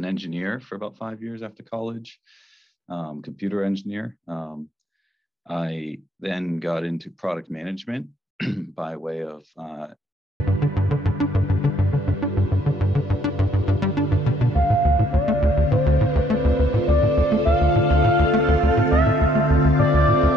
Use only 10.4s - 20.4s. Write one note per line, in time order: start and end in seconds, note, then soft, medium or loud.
10.40 20.36 D3 medium
10.40 14.55 G3 medium
10.40 14.55 F4 medium
10.40 14.55 B4 medium
10.47 10.55 G2 medium
10.62 10.67 D3 medium
10.76 10.88 G2 medium
10.91 10.96 D3 medium
11.05 11.10 G2 loud
11.20 11.25 D4 medium
11.34 11.43 G2 loud
11.49 11.57 G2 medium
11.64 11.69 D3 medium
11.78 11.90 G2 loud
11.93 11.98 D3 medium
12.07 12.12 G2 loud
12.22 12.27 D4 medium
12.37 12.45 G2 medium
12.52 12.59 G2 medium
12.66 12.71 D3 medium
12.81 12.92 G2 loud
12.95 13.00 D3 medium
13.10 13.14 G2 medium
13.24 13.29 D4 medium
13.39 13.47 G2 loud
13.53 13.61 G2 medium
13.68 13.76 G2 loud
13.82 13.90 G3 loud
13.97 14.05 D4 medium
14.11 14.16 G2 loud
14.26 14.31 B2 medium
14.41 14.49 B2 loud
14.55 14.63 D2 medium
14.55 15.09 F5 loud
14.70 14.74 A2 medium
14.80 20.36 C4 medium
14.85 14.96 D2 loud
14.99 15.04 A2 medium
15.13 15.18 D2 loud
15.13 15.67 D5 loud
15.28 15.33 A3 medium
15.42 15.50 D2 loud
15.57 15.65 D2 medium
15.71 15.76 A2 medium
15.71 16.10 C5 loud
15.86 15.98 D2 loud
16.01 16.06 A2 medium
16.08 20.36 F4 medium
16.08 16.29 B4 loud
16.15 16.20 D2 loud
16.29 16.35 A3 medium
16.29 16.87 B4 loud
16.44 16.52 D2 loud
16.57 16.67 D2 medium
16.57 20.36 A4 medium
16.74 16.78 A2 medium
16.87 17.00 D2 loud
16.87 17.42 D5 loud
17.03 17.07 A2 medium
17.17 17.22 D2 loud
17.32 17.37 A3 medium
17.45 17.54 D2 loud
17.45 18.87 F5 loud
17.61 17.69 D2 medium
17.75 17.80 A2 medium
17.90 18.02 D2 loud
18.04 18.09 A2 medium
18.19 18.24 D2 loud
18.33 18.38 A3 medium
18.48 18.56 D2 loud
18.63 18.71 D2 medium
18.77 18.82 A2 medium
18.91 19.04 D2 loud
18.91 19.46 E5 medium
19.06 19.11 A2 medium
19.21 19.26 D2 loud
19.35 19.40 A3 medium
19.50 19.58 D2 loud
19.65 19.73 D2 medium
19.79 19.84 A2 medium
19.79 20.36 D5 loud
19.94 20.06 D2 loud
20.08 20.13 A2 medium
20.23 20.28 D2 loud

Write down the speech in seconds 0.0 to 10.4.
an engineer for about five years after college um, computer engineer. Um, I then got into product management by way of uh,